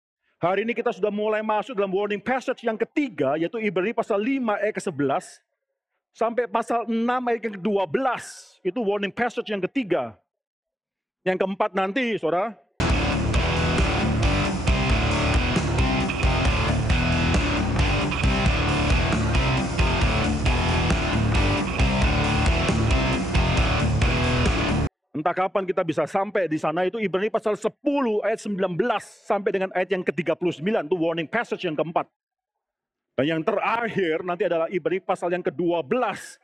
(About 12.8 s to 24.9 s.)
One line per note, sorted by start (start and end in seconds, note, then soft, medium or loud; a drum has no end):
12.90 13.10 D1 medium
12.90 13.11 D2 medium
12.90 13.11 A2 medium
12.90 13.12 D3 medium
12.90 kick loud
12.90 open hi-hat medium
13.12 13.33 D1 medium
13.12 13.30 D2 medium
13.12 13.30 A2 medium
13.12 open hi-hat medium
13.34 13.76 E1 medium
13.34 13.78 E2 loud
13.34 13.78 B2 medium
13.34 13.79 E3 loud
13.34 kick loud
13.34 open hi-hat medium
13.57 open hi-hat medium
13.78 13.99 D1 medium
13.78 14.00 D2 medium
13.78 14.01 A2 medium
13.78 14.01 D3 medium
13.78 kick loud
13.78 snare loud
13.78 open hi-hat medium
14.00 14.22 D1 medium
14.00 14.19 D2 medium
14.00 14.19 A2 medium
14.00 open hi-hat soft
14.23 14.44 G1 medium
14.23 14.45 G2 medium
14.23 14.45 D3 medium
14.23 14.46 G3 loud
14.23 kick loud
14.23 open hi-hat medium
14.45 muted fingered electric bass stroke soft
14.45 muted distorted electric guitar stroke medium
14.45 muted overdriven electric guitar stroke medium
14.45 open hi-hat medium
14.67 14.88 C2 medium
14.67 14.89 C3 medium
14.67 14.90 G3 medium
14.67 14.90 C4 loud
14.67 kick loud
14.67 open hi-hat medium
14.89 15.31 D1 medium
14.89 15.34 D2 medium
14.89 15.34 A2 medium
14.89 15.35 D3 medium
14.89 kick loud
14.89 open hi-hat medium
15.11 open hi-hat medium
15.34 15.55 E1 medium
15.34 15.56 E2 medium
15.34 15.56 B2 medium
15.34 15.57 E3 medium
15.34 kick loud
15.34 open hi-hat medium
15.56 15.77 D1 medium
15.56 15.75 D2 medium
15.56 15.75 A2 medium
15.56 snare loud
15.56 open hi-hat medium
15.78 16.00 C2 medium
15.78 16.00 C3 medium
15.78 16.01 G3 medium
15.78 16.01 C4 medium
15.78 kick loud
15.78 open hi-hat medium
16.00 muted fingered electric bass stroke soft
16.00 muted distorted electric guitar stroke medium
16.00 muted overdriven electric guitar stroke medium
16.00 open hi-hat medium
16.23 16.44 F1 medium
16.23 16.45 F2 medium
16.23 16.45 C3 medium
16.23 16.45 F3 medium
16.23 kick loud
16.23 open hi-hat medium
16.45 16.66 D1 medium
16.45 16.67 D2 medium
16.45 16.67 A2 medium
16.45 16.67 D3 loud
16.45 kick loud
16.45 open hi-hat medium
16.67 16.88 D1 medium
16.67 16.86 D2 medium
16.67 16.86 A2 medium
16.67 open hi-hat medium
16.90 17.31 E1 medium
16.90 17.34 E2 medium
16.90 17.34 B2 medium
16.90 17.35 E3 medium
16.90 kick loud
16.90 open hi-hat medium
17.12 open hi-hat medium
17.34 17.55 D1 medium
17.34 17.56 D2 medium
17.34 17.56 A2 medium
17.34 17.57 D3 loud
17.34 kick loud
17.34 snare loud
17.34 open hi-hat medium
17.56 17.77 D1 medium
17.56 17.75 D2 medium
17.56 17.75 A2 medium
17.56 open hi-hat medium
17.79 18.00 G1 medium
17.79 18.01 G2 loud
17.79 18.01 D3 loud
17.79 18.01 G3 loud
17.79 kick loud
17.79 open hi-hat medium
18.01 muted distorted electric guitar stroke medium
18.01 muted fingered electric bass stroke soft
18.01 muted overdriven electric guitar stroke medium
18.01 open hi-hat soft
18.23 18.45 C2 medium
18.23 18.46 C3 medium
18.23 18.46 G3 medium
18.23 18.46 C4 medium
18.23 kick loud
18.23 open hi-hat medium
18.46 18.87 D1 medium
18.46 18.90 D2 medium
18.46 18.90 A2 medium
18.46 18.91 D3 medium
18.46 kick loud
18.46 open hi-hat medium
18.69 open hi-hat medium
18.90 19.11 E1 medium
18.90 19.12 E2 medium
18.90 19.13 B2 medium
18.90 19.13 E3 loud
18.90 kick loud
18.90 open hi-hat medium
19.12 19.34 D1 medium
19.12 19.31 D2 medium
19.12 19.31 A2 medium
19.12 snare loud
19.12 open hi-hat medium
19.35 19.56 C2 medium
19.35 19.57 C3 medium
19.35 19.57 G3 medium
19.35 19.57 C4 medium
19.35 kick loud
19.35 open hi-hat medium
19.56 muted distorted electric guitar stroke medium
19.56 muted fingered electric bass stroke soft
19.56 muted overdriven electric guitar stroke medium
19.56 open hi-hat medium
19.79 20.00 F1 medium
19.79 20.01 F2 medium
19.79 20.01 C3 medium
19.79 20.02 F3 medium
19.79 kick loud
19.79 open hi-hat medium
20.01 20.22 D1 medium
20.01 20.23 D2 medium
20.01 20.23 A2 loud
20.01 20.24 D3 medium
20.01 kick loud
20.01 open hi-hat medium
20.24 20.45 D1 medium
20.24 20.42 D2 medium
20.24 20.42 A2 medium
20.24 open hi-hat medium
20.46 20.88 E1 medium
20.46 20.90 E2 medium
20.46 20.90 B2 medium
20.46 20.90 E3 medium
20.46 kick loud
20.46 open hi-hat medium
20.68 open hi-hat medium
20.90 21.11 D1 medium
20.90 21.12 D2 medium
20.90 21.13 A2 medium
20.90 21.13 D3 loud
20.90 kick loud
20.90 snare loud
20.90 open hi-hat medium
21.12 21.33 D1 medium
21.12 21.31 D2 medium
21.12 21.31 A2 medium
21.12 open hi-hat soft
21.35 21.56 G1 medium
21.35 21.57 G2 medium
21.35 21.57 D3 medium
21.35 21.57 G3 loud
21.35 kick loud
21.35 open hi-hat medium
21.57 muted distorted electric guitar stroke medium
21.57 muted fingered electric bass stroke soft
21.57 muted overdriven electric guitar stroke medium
21.57 open hi-hat soft
21.80 22.00 C2 medium
21.80 22.01 C3 medium
21.80 22.02 G3 loud
21.80 22.02 C4 loud
21.80 kick loud
21.80 open hi-hat medium
22.02 22.43 D1 medium
22.02 22.46 D2 medium
22.02 22.46 A2 medium
22.02 22.46 D3 medium
22.02 kick loud
22.02 open hi-hat medium
22.24 open hi-hat medium
22.46 22.67 E1 medium
22.46 22.68 E2 medium
22.46 22.68 B2 medium
22.46 22.69 E3 loud
22.46 kick loud
22.46 snare soft
22.46 open hi-hat medium
22.68 22.89 D1 medium
22.68 22.87 D2 medium
22.68 22.87 A2 medium
22.68 snare loud
22.68 open hi-hat medium
22.90 23.11 C2 medium
22.90 23.12 C3 medium
22.90 23.13 G3 medium
22.90 23.13 C4 loud
22.90 kick loud
22.90 open hi-hat medium
23.12 muted distorted electric guitar stroke medium
23.12 muted fingered electric bass stroke soft
23.12 muted overdriven electric guitar stroke medium
23.12 open hi-hat medium
23.35 23.56 F1 medium
23.35 23.57 F2 medium
23.35 23.57 C3 medium
23.35 23.57 F3 loud
23.35 kick loud
23.35 open hi-hat medium
23.57 23.78 D1 medium
23.57 23.79 D2 medium
23.57 23.79 A2 medium
23.57 23.80 D3 loud
23.57 kick loud
23.57 open hi-hat medium
23.80 24.00 D1 medium
23.80 23.98 D2 medium
23.80 23.98 A2 medium
23.80 open hi-hat medium
24.01 24.43 E1 medium
24.01 24.45 E2 medium
24.01 24.46 B2 loud
24.01 24.46 E3 loud
24.01 kick loud
24.01 open hi-hat medium
24.24 open hi-hat medium
24.46 24.67 D1 loud
24.46 24.67 D2 medium
24.46 24.68 A2 medium
24.46 24.68 D3 medium
24.46 kick loud
24.46 snare loud
24.46 open hi-hat medium
24.68 24.87 D1 medium
24.68 24.86 D2 medium
24.68 24.87 A2 medium
24.68 open hi-hat medium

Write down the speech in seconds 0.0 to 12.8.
Hari ini kita sudah mulai masuk dalam warning passage yang ketiga, yaitu Ibrani pasal 5 ayat ke-11 Sampai pasal 6 ayat yang ke-12, itu warning passage yang ketiga. Yang keempat nanti, saudara,